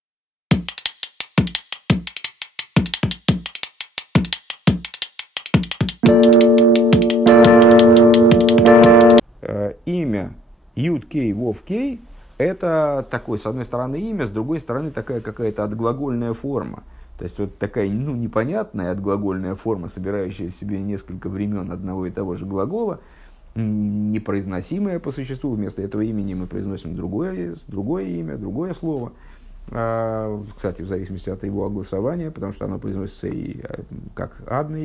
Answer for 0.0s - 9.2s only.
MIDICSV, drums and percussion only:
0, 0, Header, 1, 2, 480
1, 0, Start_track
1, 0, Tempo, 346821
1, 707, Time_signature, 4, 2, 24, 8
1, 12729, End_track
2, 0, Start_track
2, 0, Title_t, "Drums"
2, 707, Note_on_c, 9, 42, 92
2, 708, Note_on_c, 9, 36, 110
2, 845, Note_off_c, 9, 42, 0
2, 846, Note_off_c, 9, 36, 0
2, 947, Note_on_c, 9, 42, 65
2, 1078, Note_off_c, 9, 42, 0
2, 1078, Note_on_c, 9, 42, 37
2, 1186, Note_off_c, 9, 42, 0
2, 1186, Note_on_c, 9, 42, 91
2, 1324, Note_off_c, 9, 42, 0
2, 1427, Note_on_c, 9, 42, 63
2, 1566, Note_off_c, 9, 42, 0
2, 1666, Note_on_c, 9, 42, 92
2, 1805, Note_off_c, 9, 42, 0
2, 1906, Note_on_c, 9, 36, 99
2, 1906, Note_on_c, 9, 42, 65
2, 2036, Note_off_c, 9, 42, 0
2, 2036, Note_on_c, 9, 42, 35
2, 2045, Note_off_c, 9, 36, 0
2, 2145, Note_off_c, 9, 42, 0
2, 2145, Note_on_c, 9, 42, 92
2, 2283, Note_off_c, 9, 42, 0
2, 2386, Note_on_c, 9, 42, 65
2, 2524, Note_off_c, 9, 42, 0
2, 2626, Note_on_c, 9, 36, 114
2, 2628, Note_on_c, 9, 42, 91
2, 2765, Note_off_c, 9, 36, 0
2, 2766, Note_off_c, 9, 42, 0
2, 2867, Note_on_c, 9, 42, 63
2, 2997, Note_off_c, 9, 42, 0
2, 2997, Note_on_c, 9, 42, 36
2, 3105, Note_off_c, 9, 42, 0
2, 3105, Note_on_c, 9, 42, 91
2, 3244, Note_off_c, 9, 42, 0
2, 3345, Note_on_c, 9, 42, 63
2, 3484, Note_off_c, 9, 42, 0
2, 3585, Note_on_c, 9, 42, 91
2, 3723, Note_off_c, 9, 42, 0
2, 3826, Note_on_c, 9, 36, 105
2, 3827, Note_on_c, 9, 42, 64
2, 3956, Note_off_c, 9, 42, 0
2, 3956, Note_on_c, 9, 42, 35
2, 3964, Note_off_c, 9, 36, 0
2, 4065, Note_off_c, 9, 42, 0
2, 4065, Note_on_c, 9, 42, 89
2, 4195, Note_on_c, 9, 36, 59
2, 4203, Note_off_c, 9, 42, 0
2, 4307, Note_on_c, 9, 42, 63
2, 4333, Note_off_c, 9, 36, 0
2, 4445, Note_off_c, 9, 42, 0
2, 4545, Note_on_c, 9, 42, 87
2, 4546, Note_on_c, 9, 36, 116
2, 4684, Note_off_c, 9, 36, 0
2, 4684, Note_off_c, 9, 42, 0
2, 4786, Note_on_c, 9, 42, 63
2, 4916, Note_off_c, 9, 42, 0
2, 4916, Note_on_c, 9, 42, 36
2, 5027, Note_off_c, 9, 42, 0
2, 5027, Note_on_c, 9, 42, 89
2, 5166, Note_off_c, 9, 42, 0
2, 5267, Note_on_c, 9, 42, 62
2, 5406, Note_off_c, 9, 42, 0
2, 5507, Note_on_c, 9, 42, 86
2, 5646, Note_off_c, 9, 42, 0
2, 5746, Note_on_c, 9, 42, 61
2, 5747, Note_on_c, 9, 36, 106
2, 5878, Note_off_c, 9, 42, 0
2, 5878, Note_on_c, 9, 42, 34
2, 5885, Note_off_c, 9, 36, 0
2, 5988, Note_off_c, 9, 42, 0
2, 5988, Note_on_c, 9, 42, 86
2, 6127, Note_off_c, 9, 42, 0
2, 6229, Note_on_c, 9, 42, 60
2, 6367, Note_off_c, 9, 42, 0
2, 6467, Note_on_c, 9, 36, 115
2, 6467, Note_on_c, 9, 42, 83
2, 6605, Note_off_c, 9, 36, 0
2, 6606, Note_off_c, 9, 42, 0
2, 6708, Note_on_c, 9, 42, 61
2, 6835, Note_off_c, 9, 42, 0
2, 6835, Note_on_c, 9, 42, 34
2, 6948, Note_off_c, 9, 42, 0
2, 6948, Note_on_c, 9, 42, 85
2, 7086, Note_off_c, 9, 42, 0
2, 7186, Note_on_c, 9, 42, 61
2, 7325, Note_off_c, 9, 42, 0
2, 7427, Note_on_c, 9, 42, 85
2, 7555, Note_off_c, 9, 42, 0
2, 7555, Note_on_c, 9, 42, 33
2, 7667, Note_off_c, 9, 42, 0
2, 7667, Note_on_c, 9, 36, 104
2, 7667, Note_on_c, 9, 42, 60
2, 7797, Note_off_c, 9, 42, 0
2, 7797, Note_on_c, 9, 42, 33
2, 7806, Note_off_c, 9, 36, 0
2, 7907, Note_off_c, 9, 42, 0
2, 7907, Note_on_c, 9, 42, 84
2, 8036, Note_on_c, 9, 36, 59
2, 8046, Note_off_c, 9, 42, 0
2, 8147, Note_on_c, 9, 42, 60
2, 8174, Note_off_c, 9, 36, 0
2, 8286, Note_off_c, 9, 42, 0
2, 8386, Note_on_c, 9, 42, 86
2, 8387, Note_on_c, 9, 36, 108
2, 8524, Note_off_c, 9, 42, 0
2, 8526, Note_off_c, 9, 36, 0
2, 8628, Note_on_c, 9, 42, 63
2, 8757, Note_off_c, 9, 42, 0
2, 8757, Note_on_c, 9, 42, 35
2, 8868, Note_off_c, 9, 42, 0
2, 8868, Note_on_c, 9, 42, 85
2, 9007, Note_off_c, 9, 42, 0
2, 9109, Note_on_c, 9, 42, 59
2, 9247, Note_off_c, 9, 42, 0
2, 9349, Note_on_c, 9, 42, 85
2, 9487, Note_off_c, 9, 42, 0
2, 9587, Note_on_c, 9, 36, 102
2, 9587, Note_on_c, 9, 42, 61
2, 9716, Note_off_c, 9, 42, 0
2, 9716, Note_on_c, 9, 42, 34
2, 9725, Note_off_c, 9, 36, 0
2, 9827, Note_off_c, 9, 42, 0
2, 9827, Note_on_c, 9, 42, 85
2, 9965, Note_off_c, 9, 42, 0
2, 10064, Note_on_c, 9, 42, 61
2, 10203, Note_off_c, 9, 42, 0
2, 10304, Note_on_c, 9, 42, 87
2, 10307, Note_on_c, 9, 36, 108
2, 10443, Note_off_c, 9, 42, 0
2, 10445, Note_off_c, 9, 36, 0
2, 10546, Note_on_c, 9, 42, 63
2, 10674, Note_off_c, 9, 42, 0
2, 10674, Note_on_c, 9, 42, 37
2, 10786, Note_off_c, 9, 42, 0
2, 10786, Note_on_c, 9, 42, 89
2, 10924, Note_off_c, 9, 42, 0
2, 11026, Note_on_c, 9, 42, 64
2, 11164, Note_off_c, 9, 42, 0
2, 11265, Note_on_c, 9, 42, 86
2, 11404, Note_off_c, 9, 42, 0
2, 11506, Note_on_c, 9, 42, 64
2, 11507, Note_on_c, 9, 36, 98
2, 11633, Note_off_c, 9, 42, 0
2, 11633, Note_on_c, 9, 42, 34
2, 11646, Note_off_c, 9, 36, 0
2, 11745, Note_off_c, 9, 42, 0
2, 11745, Note_on_c, 9, 42, 89
2, 11876, Note_on_c, 9, 36, 56
2, 11884, Note_off_c, 9, 42, 0
2, 11987, Note_on_c, 9, 42, 61
2, 12015, Note_off_c, 9, 36, 0
2, 12125, Note_off_c, 9, 42, 0
2, 12228, Note_on_c, 9, 36, 105
2, 12229, Note_on_c, 9, 42, 91
2, 12366, Note_off_c, 9, 36, 0
2, 12368, Note_off_c, 9, 42, 0
2, 12467, Note_on_c, 9, 42, 64
2, 12597, Note_off_c, 9, 42, 0
2, 12597, Note_on_c, 9, 42, 38
2, 12729, Note_off_c, 9, 42, 0
2, 12729, End_track
0, 0, End_of_file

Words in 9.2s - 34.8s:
э, имя Юд Кей Вов Кей– это такое, с одной стороны, имя, с другой стороны, такая какая-то отглагольная форма. То есть, вот такая ну, непонятная отглагольная форма, собирающая в себе несколько времен одного и того же глагола, непроизносимое по существу. Вместо этого имени мы произносим другое, другое имя, другое слово. А, кстати, в зависимости от его огласования, потому что оно произносится и э, как Адный,